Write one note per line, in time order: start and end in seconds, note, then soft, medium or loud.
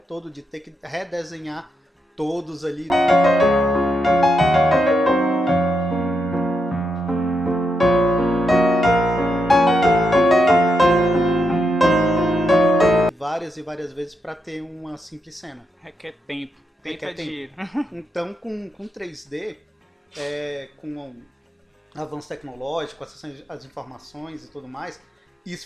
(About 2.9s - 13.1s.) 2.90 3.08 C#4 medium
2.90 3.08 F4 medium
2.90 3.09 D#5 medium
2.90 3.10 F#5 medium
3.08 3.39 F3 soft
3.08 3.39 C#4 medium
3.08 3.39 F4 medium
3.08 3.25 C#5 medium
3.08 3.26 F5 loud
3.24 3.41 C5 medium
3.24 3.41 D#5 medium
3.40 3.73 C#2 medium
3.40 4.03 G#4 medium
3.40 4.05 C#5 medium
3.75 4.05 C#4 medium
3.75 4.05 F4 medium
4.05 4.37 F3 soft
4.05 4.37 C#4 soft
4.05 4.37 F4 medium
4.05 4.22 C#5 medium
4.05 4.22 F5 medium
4.23 4.39 F5 medium
4.23 4.40 G#5 medium
4.38 4.72 D#2 medium
4.38 4.55 D#5 medium
4.38 4.55 F#5 medium
4.54 4.71 C#5 medium
4.54 4.72 F5 medium
4.71 5.05 C4 soft
4.71 5.05 D#4 soft
4.71 4.89 C5 medium
4.71 4.89 D#5 medium
4.86 5.06 A#4 medium
4.86 5.07 C#5 medium
5.06 5.46 F#3 soft
5.06 5.47 C4 soft
5.06 5.47 D#4 soft
5.06 5.46 F#4 medium
5.06 5.49 C5 medium
5.47 5.89 F2 medium
5.47 7.40 C#5 medium
5.47 7.44 F5 medium
5.91 6.27 A#3 soft
5.91 6.27 C#4 soft
6.32 6.67 F3 soft
6.32 6.67 A#3 soft
6.32 6.68 C#4 soft
6.71 7.07 F2 medium
7.08 7.42 A3 soft
7.08 7.42 C4 soft
7.46 7.80 F3 soft
7.46 7.80 A3 soft
7.46 7.80 C4 soft
7.80 8.16 A#1 medium
7.80 8.47 F4 medium
7.80 8.50 C#5 medium
8.18 8.49 A#3 medium
8.18 8.49 C#4 medium
8.48 8.81 F3 medium
8.48 8.81 A#3 medium
8.48 8.81 C#4 medium
8.48 8.81 F#4 medium
8.48 8.83 D#5 medium
8.83 9.16 A#1 medium
8.83 9.47 A#4 medium
8.83 9.51 F5 loud
9.17 9.48 A#3 medium
9.17 9.48 C#4 medium
9.50 9.81 F3 medium
9.50 9.81 A#3 medium
9.50 9.81 C#4 medium
9.50 9.67 C#5 medium
9.50 9.68 G#5 loud
9.67 9.83 A#4 medium
9.67 9.83 F#5 medium
9.82 10.15 A1 medium
9.82 10.13 A4 medium
9.82 10.14 F5 loud
10.12 10.46 C4 medium
10.12 10.30 F4 medium
10.12 10.31 C#5 loud
10.31 10.48 F#4 medium
10.31 10.49 D#5 loud
10.47 10.79 F3 medium
10.47 10.79 C4 medium
10.47 10.80 F4 medium
10.47 10.80 A4 medium
10.47 10.82 F5 loud
10.80 11.14 A1 medium
10.80 11.14 F4 medium
10.80 11.79 C5 loud
11.15 11.47 C4 medium
11.15 11.47 F4 medium
11.50 11.80 F3 medium
11.50 11.80 C4 medium
11.50 11.80 F4 medium
11.81 12.16 A1 medium
11.81 12.15 D#4 medium
11.81 12.50 C5 loud
12.16 12.48 D#4 medium
12.16 12.47 F4 medium
12.49 12.80 F3 medium
12.49 12.80 D#4 medium
12.49 12.80 F4 medium
12.49 12.82 C#5 loud
12.80 13.09 A1 medium
12.80 13.09 A4 medium
12.80 13.09 D#5 loud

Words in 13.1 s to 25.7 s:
várias e várias vezes para ter uma simples cena. Requer tempo. Tempo é dinheiro. Então, com, com 3D, é, com um avanço tecnológico, acesso às informações e tudo mais, isso